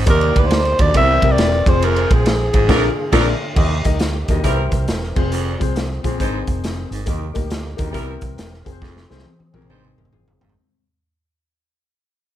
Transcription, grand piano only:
0.06 A#3 D#4 G4 A#4
0.94 C4 E4 G4 A#4
1.23 C4 E4 G4 A#4
1.66 C4 F4 G#4 C5
2.68 D4 F4 A#4 D5
3.12 D4 F4 A#4 D5
3.56 D#4 G4 A#4 D#5
3.84 D#4 G4 A#4 D#5
4.29 D#4 G4 A#4 D#5
4.44 E4 G4 A#4 C5
5.16 C4 F4 G#4 C5
5.59 C4 F4 G#4 C5
6.03 C4 F4 G#4 C5
6.19 C4 D#4 G#4 C5
7.06 A#3 D#4 G4 A#4
7.34 A#3 D#4 G4 A#4
7.77 A#3 D#4 G4 A#4
7.92 C4 E4 G4 A#4
8.65 C4 F4 G#4 A#4
8.72 C5
9.09 C4 F4 G#4 C5
9.53 C4 F4 G#4 A#4
9.69 C4 D#4 G#4 C5

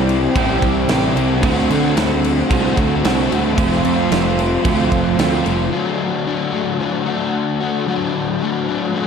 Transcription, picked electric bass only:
Already playing: C2
0.36 A1
0.63 C2
0.90 A1
1.16 C2
1.43 D2
1.70 D3
1.97 D2
2.50 C2
2.77 D2
3.05 C2
3.31 D2
3.58 F1
3.85 F2
4.12 F1
4.65 D2
4.92 F1
5.19 D2
5.46 F1

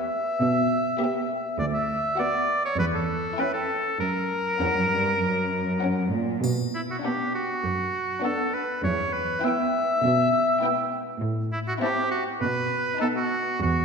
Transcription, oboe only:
Already playing: E5
1.59 D5
1.73 E5
2.19 D5
2.65 C#5
2.79 B4
2.95 A4
3.40 B4
3.54 A4
4.00 A#4
6.75 E4
6.91 F#4
7.05 G4
7.35 F#4
8.24 A4
8.54 B4
8.84 C#5
9.13 B4
9.44 E5
11.52 E4
11.68 F#4
11.82 G4
12.11 F#4
12.41 B4
13.01 A4
13.16 F#4
13.62 F#4

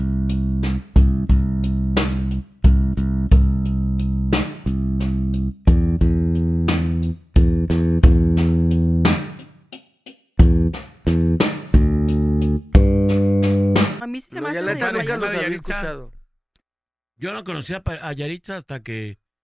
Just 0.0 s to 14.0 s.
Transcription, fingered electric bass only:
Already playing: C2
0.96 C2
1.29 C2
2.64 C2
2.97 C2
3.32 C2
4.66 C2
5.67 E2
6.01 E2
7.36 E2
7.70 E2
8.04 E2
10.39 E2
11.07 E2
11.74 D2
12.75 G2

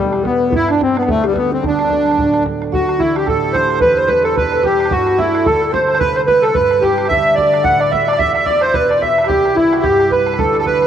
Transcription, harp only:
Already playing: E2 G3 A3 B3 D4 E4
0.00 B2
0.26 G3 B3 E4
0.54 G2
0.82 B3 D4
1.09 D2
1.35 G3 B3 D4
1.63 D2
1.88 F#3 A3
1.94 D4
2.19 A2
2.45 F#3 A3 D4
2.73 D2
3.00 E3 A3 D4
3.28 A2
3.54 E3 A3 D4
3.83 E2
4.10 E3 G3 D4
4.37 B2
4.64 E3 G3 D4
4.92 G2
5.18 G3 A3 D4
5.46 D2
5.73 G3 A3 D4
6.00 C3
6.28 G3 C4 E4
6.57 G2
6.83 G3 C4 E4
7.10 D3
7.38 A3 D4 F#4
7.65 A2
7.92 A3 D4 F#4
8.20 E2
8.47 B3 E4 F#4
8.75 B2
9.01 B3 E4 F#4
9.30 C2
9.56 G3 C4 E4
9.85 G2
10.11 C4 E4
10.38 D2
10.65 F#3 A3 D4

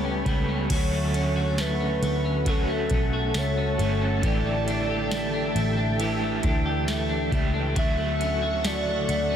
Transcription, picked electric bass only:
Already playing: C#2
0.26 C#2
0.70 D2
2.02 D2
2.91 B1
3.35 C#2
3.79 G1
4.23 A1
5.55 A1
6.44 D2
7.32 C#2
7.76 D2
9.09 D2

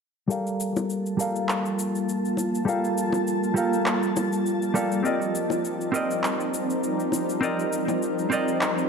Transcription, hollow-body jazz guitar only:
0.28 G3 G4 A4 A#4 F5
1.17 G3 G4 A4 A#4 F5
2.65 G3 G4 A4 A#4 F5
3.54 G3 G4 A4 A#4 F5
4.74 G3 G4 A4 A#4 F5
5.03 C4 G4 A#4 D5 D#5
5.92 C4 G4 A#4 D5 D#5
7.41 C4 G4 A#4 D5 D#5
8.30 C4 G4 A#4 D5 D#5

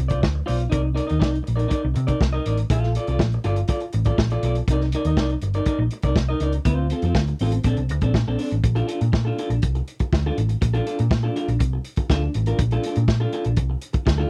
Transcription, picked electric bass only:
0.00 C2
0.23 D2
0.49 B1
0.73 C2
1.11 D#2
1.48 A#1
1.84 C2
1.96 C3
2.21 C2
2.46 A1
2.71 A#1
3.08 C2
3.20 A#1
3.45 G1
3.94 A1
4.18 A#1
4.43 B1
4.68 C2
5.05 D#2
5.42 G1
5.79 A#1
6.04 C2
6.16 C2
6.41 C#2
6.66 D2
7.03 F2
7.15 D2
7.41 A1
7.65 A#1
7.78 C2
7.91 D2
8.02 A#1
8.14 A#2
8.27 A#1
8.52 A1
8.64 A#1
9.02 A#2
9.13 A#2
9.50 A#1
9.63 C2
10.13 D2
10.38 A1
10.62 A#1
11.00 A#2
11.11 A#2
11.48 A#1
11.61 C2
12.10 D2
12.35 A1
12.59 A#1
12.97 A#2
13.08 A#2
13.46 A#1
13.58 C2
14.07 D2

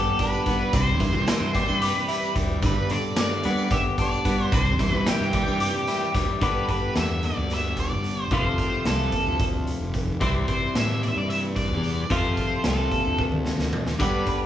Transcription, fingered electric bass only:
0.47 G2
0.73 C2
1.00 G2
1.15 C2
1.40 G2
1.68 G2
2.36 D2
2.62 G1
3.45 G2
4.25 G2
4.52 C2
4.79 G2
4.93 C2
5.20 G2
5.47 G2
6.15 D2
6.41 G1
6.96 E2
7.36 D2
7.91 G1
8.31 F1
8.86 C2
9.26 D2
9.80 F1
10.21 C2
10.76 A2
11.16 G2
11.70 E2
12.10 F2
12.64 C2
13.05 D2
13.59 D2
13.99 G2

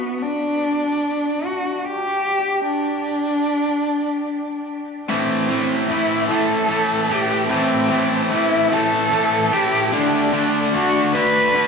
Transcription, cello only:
Already playing: B3
0.22 D4
1.45 F#4
1.85 G4
2.66 D4
5.10 C4
5.90 E4
6.30 A4
7.11 G4
7.50 C4
8.33 E4
8.73 A4
9.53 G4
9.95 D4
10.74 F#4
11.16 B4

